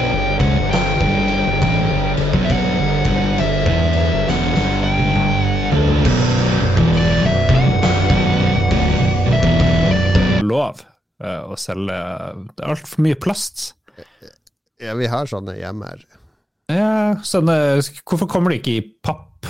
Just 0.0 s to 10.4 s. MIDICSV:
0, 0, Header, 1, 6, 480
1, 0, Start_track
1, 0, Key_signature, 2, "minor"
1, 0, Tempo, 886263
1, 1358, Time_signature, 4, 2, 24, 8
1, 5639, End_track
2, 0, Start_track
2, 0, Title_t, "Lead electric guitar"
2, 0, Program_c, 0, 29
2, 0, Note_on_c, 0, 79, 95
2, 196, Note_off_c, 0, 79, 0
2, 213, Note_on_c, 0, 78, 99
2, 381, Note_off_c, 0, 78, 0
2, 383, Note_on_c, 0, 79, 103
2, 1148, Note_off_c, 0, 79, 0
2, 1326, Note_on_c, 0, 76, 72
2, 1356, Note_off_c, 0, 76, 0
2, 1366, Note_on_c, 0, 78, 93
2, 1837, Note_off_c, 0, 78, 0
2, 1839, Note_on_c, 0, 76, 89
2, 2326, Note_off_c, 0, 76, 0
2, 2328, Note_on_c, 0, 78, 109
2, 2618, Note_off_c, 0, 78, 0
2, 2620, Note_on_c, 0, 79, 106
2, 2929, Note_off_c, 0, 79, 0
2, 2929, Note_on_c, 0, 78, 106
2, 3077, Note_off_c, 0, 78, 0
2, 3775, Note_on_c, 0, 74, 105
2, 3922, Note_off_c, 0, 74, 0
2, 3929, Note_on_c, 0, 76, 87
2, 4079, Note_off_c, 0, 76, 0
2, 4089, Note_on_c, 0, 78, 112
2, 5021, Note_off_c, 0, 78, 0
2, 5051, Note_on_c, 0, 76, 85
2, 5199, Note_off_c, 0, 76, 0
2, 5207, Note_on_c, 0, 76, 93
2, 5357, Note_off_c, 0, 76, 0
2, 5368, Note_on_c, 0, 74, 100
2, 5614, Note_off_c, 0, 74, 0
2, 5639, End_track
3, 0, Start_track
3, 0, Title_t, "Tonewheel organ"
3, 0, Program_c, 1, 16
3, 0, Note_on_c, 1, 50, 65
3, 0, Note_on_c, 1, 62, 60
3, 0, Note_on_c, 1, 69, 72
3, 3256, Note_off_c, 1, 50, 0
3, 3258, Note_off_c, 1, 62, 0
3, 3260, Note_off_c, 1, 69, 0
3, 3277, Note_on_c, 1, 66, 66
3, 3278, Note_on_c, 1, 59, 65
3, 3286, Note_on_c, 1, 74, 70
3, 5639, Note_off_c, 1, 59, 0
3, 5639, Note_off_c, 1, 66, 0
3, 5639, Note_off_c, 1, 74, 0
3, 5639, End_track
4, 0, Start_track
4, 0, Title_t, "Distorted electric guitar"
4, 0, Program_c, 2, 30
4, 0, Note_on_c, 2, 47, 93
4, 0, Note_on_c, 2, 54, 95
4, 0, Note_on_c, 2, 59, 96
4, 56, Note_off_c, 2, 47, 0
4, 58, Note_off_c, 2, 54, 0
4, 58, Note_off_c, 2, 59, 0
4, 65, Note_on_c, 2, 43, 65
4, 66, Note_on_c, 2, 50, 68
4, 214, Note_off_c, 2, 50, 0
4, 216, Note_on_c, 2, 49, 86
4, 217, Note_off_c, 2, 43, 0
4, 221, Note_on_c, 2, 56, 101
4, 302, Note_off_c, 2, 49, 0
4, 304, Note_off_c, 2, 56, 0
4, 309, Note_on_c, 2, 43, 66
4, 313, Note_on_c, 2, 50, 67
4, 489, Note_off_c, 2, 43, 0
4, 490, Note_off_c, 2, 50, 0
4, 545, Note_on_c, 2, 43, 93
4, 548, Note_on_c, 2, 50, 86
4, 549, Note_on_c, 2, 55, 97
4, 781, Note_off_c, 2, 43, 0
4, 782, Note_off_c, 2, 50, 0
4, 783, Note_off_c, 2, 55, 0
4, 788, Note_on_c, 2, 43, 66
4, 790, Note_on_c, 2, 50, 76
4, 875, Note_off_c, 2, 43, 0
4, 878, Note_on_c, 2, 45, 96
4, 879, Note_off_c, 2, 50, 0
4, 881, Note_on_c, 2, 52, 108
4, 1019, Note_off_c, 2, 45, 0
4, 1020, Note_off_c, 2, 52, 0
4, 1028, Note_on_c, 2, 43, 69
4, 1031, Note_on_c, 2, 50, 74
4, 1169, Note_off_c, 2, 43, 0
4, 1173, Note_off_c, 2, 50, 0
4, 1176, Note_on_c, 2, 43, 65
4, 1179, Note_on_c, 2, 50, 70
4, 1263, Note_off_c, 2, 50, 0
4, 1265, Note_on_c, 2, 47, 78
4, 1266, Note_on_c, 2, 54, 93
4, 1267, Note_off_c, 2, 43, 0
4, 1270, Note_on_c, 2, 59, 94
4, 1497, Note_off_c, 2, 47, 0
4, 1498, Note_off_c, 2, 54, 0
4, 1500, Note_off_c, 2, 59, 0
4, 1505, Note_on_c, 2, 43, 64
4, 1508, Note_on_c, 2, 50, 77
4, 1651, Note_off_c, 2, 43, 0
4, 1657, Note_off_c, 2, 50, 0
4, 1658, Note_on_c, 2, 43, 78
4, 1663, Note_on_c, 2, 50, 83
4, 1666, Note_on_c, 2, 55, 74
4, 1833, Note_off_c, 2, 43, 0
4, 1836, Note_off_c, 2, 50, 0
4, 1837, Note_off_c, 2, 55, 0
4, 1841, Note_on_c, 2, 43, 62
4, 1844, Note_on_c, 2, 50, 70
4, 1989, Note_off_c, 2, 43, 0
4, 1990, Note_on_c, 2, 52, 81
4, 1991, Note_off_c, 2, 50, 0
4, 1993, Note_on_c, 2, 59, 96
4, 1996, Note_on_c, 2, 64, 90
4, 2223, Note_off_c, 2, 52, 0
4, 2225, Note_off_c, 2, 59, 0
4, 2227, Note_off_c, 2, 64, 0
4, 2234, Note_on_c, 2, 43, 64
4, 2237, Note_on_c, 2, 50, 69
4, 2319, Note_off_c, 2, 43, 0
4, 2321, Note_on_c, 2, 40, 84
4, 2323, Note_off_c, 2, 50, 0
4, 2326, Note_on_c, 2, 47, 99
4, 2460, Note_off_c, 2, 40, 0
4, 2463, Note_off_c, 2, 47, 0
4, 2467, Note_on_c, 2, 43, 96
4, 2472, Note_on_c, 2, 50, 86
4, 2474, Note_on_c, 2, 55, 91
4, 3088, Note_off_c, 2, 43, 0
4, 3091, Note_off_c, 2, 50, 0
4, 3092, Note_off_c, 2, 55, 0
4, 3102, Note_on_c, 2, 50, 87
4, 3104, Note_on_c, 2, 57, 96
4, 3108, Note_on_c, 2, 62, 107
4, 3275, Note_off_c, 2, 50, 0
4, 3276, Note_off_c, 2, 57, 0
4, 3278, Note_off_c, 2, 62, 0
4, 3281, Note_on_c, 2, 35, 94
4, 3284, Note_on_c, 2, 42, 111
4, 3287, Note_on_c, 2, 47, 107
4, 3570, Note_off_c, 2, 35, 0
4, 3572, Note_off_c, 2, 42, 0
4, 3573, Note_off_c, 2, 47, 0
4, 3583, Note_on_c, 2, 35, 64
4, 3583, Note_on_c, 2, 42, 66
4, 3667, Note_off_c, 2, 35, 0
4, 3670, Note_off_c, 2, 42, 0
4, 3670, Note_on_c, 2, 40, 99
4, 3674, Note_on_c, 2, 47, 88
4, 3677, Note_on_c, 2, 52, 99
4, 3900, Note_off_c, 2, 40, 0
4, 3902, Note_off_c, 2, 47, 0
4, 3903, Note_off_c, 2, 52, 0
4, 3911, Note_on_c, 2, 35, 68
4, 3913, Note_on_c, 2, 42, 73
4, 4054, Note_off_c, 2, 35, 0
4, 4057, Note_on_c, 2, 41, 99
4, 4059, Note_off_c, 2, 42, 0
4, 4061, Note_on_c, 2, 48, 101
4, 4142, Note_off_c, 2, 41, 0
4, 4144, Note_off_c, 2, 48, 0
4, 4151, Note_on_c, 2, 35, 69
4, 4154, Note_on_c, 2, 42, 72
4, 4329, Note_off_c, 2, 35, 0
4, 4331, Note_off_c, 2, 42, 0
4, 4392, Note_on_c, 2, 35, 93
4, 4395, Note_on_c, 2, 42, 98
4, 4396, Note_on_c, 2, 47, 110
4, 4624, Note_off_c, 2, 35, 0
4, 4625, Note_off_c, 2, 42, 0
4, 4626, Note_off_c, 2, 47, 0
4, 4631, Note_on_c, 2, 35, 67
4, 4634, Note_on_c, 2, 42, 76
4, 4717, Note_off_c, 2, 35, 0
4, 4719, Note_on_c, 2, 38, 94
4, 4721, Note_off_c, 2, 42, 0
4, 4723, Note_on_c, 2, 45, 104
4, 4859, Note_off_c, 2, 38, 0
4, 4861, Note_off_c, 2, 45, 0
4, 4870, Note_on_c, 2, 35, 74
4, 4871, Note_on_c, 2, 42, 76
4, 5012, Note_off_c, 2, 35, 0
4, 5013, Note_off_c, 2, 42, 0
4, 5019, Note_on_c, 2, 35, 71
4, 5020, Note_on_c, 2, 42, 73
4, 5107, Note_off_c, 2, 35, 0
4, 5108, Note_off_c, 2, 42, 0
4, 5109, Note_on_c, 2, 40, 100
4, 5113, Note_on_c, 2, 47, 97
4, 5116, Note_on_c, 2, 52, 102
4, 5338, Note_off_c, 2, 40, 0
4, 5340, Note_off_c, 2, 47, 0
4, 5342, Note_off_c, 2, 52, 0
4, 5345, Note_on_c, 2, 35, 60
4, 5348, Note_on_c, 2, 42, 76
4, 5491, Note_off_c, 2, 35, 0
4, 5494, Note_off_c, 2, 42, 0
4, 5497, Note_on_c, 2, 35, 78
4, 5500, Note_on_c, 2, 42, 97
4, 5502, Note_on_c, 2, 47, 85
4, 5639, Note_off_c, 2, 35, 0
4, 5639, Note_off_c, 2, 42, 0
4, 5639, Note_off_c, 2, 47, 0
4, 5639, End_track
5, 0, Start_track
5, 0, Title_t, "Fingered electric bass"
5, 0, Program_c, 3, 33
5, 70, Note_on_c, 3, 31, 85
5, 208, Note_off_c, 3, 31, 0
5, 219, Note_on_c, 3, 37, 91
5, 302, Note_off_c, 3, 37, 0
5, 314, Note_on_c, 3, 31, 82
5, 535, Note_off_c, 3, 31, 0
5, 545, Note_on_c, 3, 31, 103
5, 770, Note_off_c, 3, 31, 0
5, 793, Note_on_c, 3, 31, 75
5, 875, Note_off_c, 3, 31, 0
5, 878, Note_on_c, 3, 33, 90
5, 1018, Note_off_c, 3, 33, 0
5, 1031, Note_on_c, 3, 31, 82
5, 1169, Note_off_c, 3, 31, 0
5, 1181, Note_on_c, 3, 31, 83
5, 1261, Note_off_c, 3, 31, 0
5, 1264, Note_on_c, 3, 35, 89
5, 1489, Note_off_c, 3, 35, 0
5, 1510, Note_on_c, 3, 31, 84
5, 1648, Note_off_c, 3, 31, 0
5, 1655, Note_on_c, 3, 31, 106
5, 1824, Note_off_c, 3, 31, 0
5, 1843, Note_on_c, 3, 31, 86
5, 1980, Note_off_c, 3, 31, 0
5, 1983, Note_on_c, 3, 40, 93
5, 2208, Note_off_c, 3, 40, 0
5, 2234, Note_on_c, 3, 31, 76
5, 2315, Note_off_c, 3, 31, 0
5, 2323, Note_on_c, 3, 28, 93
5, 2460, Note_off_c, 3, 28, 0
5, 2472, Note_on_c, 3, 31, 98
5, 3078, Note_off_c, 3, 31, 0
5, 3098, Note_on_c, 3, 38, 90
5, 3266, Note_off_c, 3, 38, 0
5, 3278, Note_on_c, 3, 23, 100
5, 3557, Note_off_c, 3, 23, 0
5, 3581, Note_on_c, 3, 23, 87
5, 3663, Note_off_c, 3, 23, 0
5, 3671, Note_on_c, 3, 28, 98
5, 3892, Note_off_c, 3, 28, 0
5, 3911, Note_on_c, 3, 23, 86
5, 4049, Note_off_c, 3, 23, 0
5, 4057, Note_on_c, 3, 29, 102
5, 4141, Note_off_c, 3, 29, 0
5, 4149, Note_on_c, 3, 23, 86
5, 4371, Note_off_c, 3, 23, 0
5, 4385, Note_on_c, 3, 23, 105
5, 4609, Note_off_c, 3, 23, 0
5, 4627, Note_on_c, 3, 23, 89
5, 4711, Note_off_c, 3, 23, 0
5, 4718, Note_on_c, 3, 26, 97
5, 4856, Note_off_c, 3, 26, 0
5, 4867, Note_on_c, 3, 23, 81
5, 5006, Note_off_c, 3, 23, 0
5, 5019, Note_on_c, 3, 23, 82
5, 5101, Note_off_c, 3, 23, 0
5, 5108, Note_on_c, 3, 28, 92
5, 5330, Note_off_c, 3, 28, 0
5, 5345, Note_on_c, 3, 23, 84
5, 5484, Note_off_c, 3, 23, 0
5, 5497, Note_on_c, 3, 23, 110
5, 5639, Note_off_c, 3, 23, 0
5, 5639, End_track
6, 0, Start_track
6, 0, Title_t, "Drums"
6, 216, Note_on_c, 9, 36, 106
6, 219, Note_on_c, 9, 49, 62
6, 271, Note_off_c, 9, 36, 0
6, 273, Note_off_c, 9, 49, 0
6, 394, Note_on_c, 9, 49, 78
6, 398, Note_on_c, 9, 38, 109
6, 448, Note_off_c, 9, 49, 0
6, 452, Note_off_c, 9, 38, 0
6, 545, Note_on_c, 9, 36, 100
6, 599, Note_off_c, 9, 36, 0
6, 693, Note_on_c, 9, 49, 57
6, 748, Note_off_c, 9, 49, 0
6, 876, Note_on_c, 9, 36, 109
6, 879, Note_on_c, 9, 49, 86
6, 931, Note_off_c, 9, 36, 0
6, 933, Note_off_c, 9, 49, 0
6, 1176, Note_on_c, 9, 49, 60
6, 1230, Note_off_c, 9, 49, 0
6, 1264, Note_on_c, 9, 36, 109
6, 1318, Note_off_c, 9, 36, 0
6, 1351, Note_on_c, 9, 49, 82
6, 1354, Note_on_c, 9, 36, 113
6, 1405, Note_off_c, 9, 49, 0
6, 1408, Note_off_c, 9, 36, 0
6, 1649, Note_on_c, 9, 49, 61
6, 1653, Note_on_c, 9, 36, 102
6, 1703, Note_off_c, 9, 49, 0
6, 1707, Note_off_c, 9, 36, 0
6, 1831, Note_on_c, 9, 49, 81
6, 1885, Note_off_c, 9, 49, 0
6, 1983, Note_on_c, 9, 36, 113
6, 2037, Note_off_c, 9, 36, 0
6, 2129, Note_on_c, 9, 49, 62
6, 2183, Note_off_c, 9, 49, 0
6, 2316, Note_on_c, 9, 38, 64
6, 2370, Note_off_c, 9, 38, 0
6, 2460, Note_on_c, 9, 38, 56
6, 2514, Note_off_c, 9, 38, 0
6, 2699, Note_on_c, 9, 48, 74
6, 2754, Note_off_c, 9, 48, 0
6, 2792, Note_on_c, 9, 47, 87
6, 2846, Note_off_c, 9, 47, 0
6, 3097, Note_on_c, 9, 43, 90
6, 3151, Note_off_c, 9, 43, 0
6, 3183, Note_on_c, 9, 43, 86
6, 3237, Note_off_c, 9, 43, 0
6, 3276, Note_on_c, 9, 57, 127
6, 3277, Note_on_c, 9, 36, 120
6, 3330, Note_off_c, 9, 57, 0
6, 3332, Note_off_c, 9, 36, 0
6, 3668, Note_on_c, 9, 36, 111
6, 3722, Note_off_c, 9, 36, 0
6, 3756, Note_on_c, 9, 46, 66
6, 3811, Note_off_c, 9, 46, 0
6, 4056, Note_on_c, 9, 36, 112
6, 4111, Note_off_c, 9, 36, 0
6, 4237, Note_on_c, 9, 46, 74
6, 4241, Note_on_c, 9, 38, 119
6, 4291, Note_off_c, 9, 46, 0
6, 4295, Note_off_c, 9, 38, 0
6, 4387, Note_on_c, 9, 36, 112
6, 4441, Note_off_c, 9, 36, 0
6, 4717, Note_on_c, 9, 36, 110
6, 4718, Note_on_c, 9, 46, 73
6, 4771, Note_off_c, 9, 36, 0
6, 4772, Note_off_c, 9, 46, 0
6, 5107, Note_on_c, 9, 36, 106
6, 5161, Note_off_c, 9, 36, 0
6, 5199, Note_on_c, 9, 36, 117
6, 5204, Note_on_c, 9, 46, 76
6, 5253, Note_off_c, 9, 36, 0
6, 5258, Note_off_c, 9, 46, 0
6, 5498, Note_on_c, 9, 36, 111
6, 5552, Note_off_c, 9, 36, 0
6, 5639, End_track
0, 0, End_of_file